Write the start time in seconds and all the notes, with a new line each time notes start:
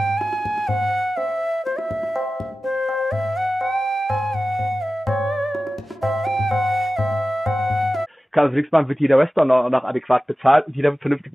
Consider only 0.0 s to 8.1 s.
Already playing: G5
0.18 G#5, tabla te
0.33 tabla te
0.45 tabla ke
0.58 tabla te
0.67 F#5, tabla tin, tabla ge
1.17 E5, tabla tin
1.65 C5, tabla te
1.77 E5, tabla te
1.91 tabla ke
2.03 tabla te
2.16 tabla na
2.40 tabla ke
2.64 C5, tabla tin
2.89 tabla na
3.12 E5, tabla tin, tabla ge
3.37 F#5
3.61 F#5, tabla na
3.72 G5
4.09 G#5, tabla na, tabla ge
4.34 F#5, tabla ge
4.59 tabla tin, tabla ge
4.82 E5
5.07 C#5, tabla na, tabla ge
5.55 tabla te
5.67 tabla te
5.78 tabla ke
5.91 tabla te
6.02 E5, tabla na, tabla ge
6.25 G5, tabla te
6.39 tabla ge
6.50 F#5, tabla na, tabla ge
6.97 E5, tabla na, tabla ge
7.46 F#5, tabla na, tabla ge
7.70 tabla ge
7.94 E5, tabla te